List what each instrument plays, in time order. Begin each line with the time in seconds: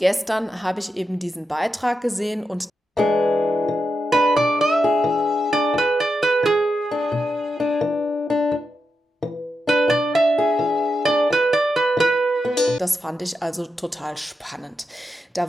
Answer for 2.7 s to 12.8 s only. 2.97 steel-string acoustic guitar E2 E3 G#3 D4 G#4
3.68 steel-string acoustic guitar E3
4.12 steel-string acoustic guitar D4, resonator guitar played with a steel bar B4
4.36 steel-string acoustic guitar B2, resonator guitar played with a steel bar D5
4.61 resonator guitar played with a steel bar E5
4.84 steel-string acoustic guitar G#4
5.04 steel-string acoustic guitar E3
5.53 steel-string acoustic guitar D4, resonator guitar played with a steel bar D5
5.74 steel-string acoustic guitar E2
5.78 resonator guitar played with a steel bar B4
6.00 resonator guitar played with a steel bar D5
6.23 resonator guitar played with a steel bar B4
6.43 steel-string acoustic guitar E3, resonator guitar played with a steel bar G#4
6.91 steel-string acoustic guitar D4
7.12 steel-string acoustic guitar B2
7.60 steel-string acoustic guitar D4
7.81 steel-string acoustic guitar E3
8.30 steel-string acoustic guitar D4
8.52 steel-string acoustic guitar E2
9.23 steel-string acoustic guitar E3
9.67 steel-string acoustic guitar D4, resonator guitar played with a steel bar B4
9.88 steel-string acoustic guitar B2, resonator guitar played with a steel bar D5
10.15 resonator guitar played with a steel bar E5
10.38 steel-string acoustic guitar G#4
10.59 steel-string acoustic guitar E3
11.05 steel-string acoustic guitar D4, resonator guitar played with a steel bar D5
11.30 steel-string acoustic guitar E2, resonator guitar played with a steel bar B4
11.53 resonator guitar played with a steel bar D5
11.76 resonator guitar played with a steel bar B4
11.97 steel-string acoustic guitar E3, resonator guitar played with a steel bar B4
12.45 steel-string acoustic guitar B3
12.57 steel-string acoustic guitar D4
12.67 steel-string acoustic guitar B2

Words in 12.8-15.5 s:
das fand ich also total spannend. Da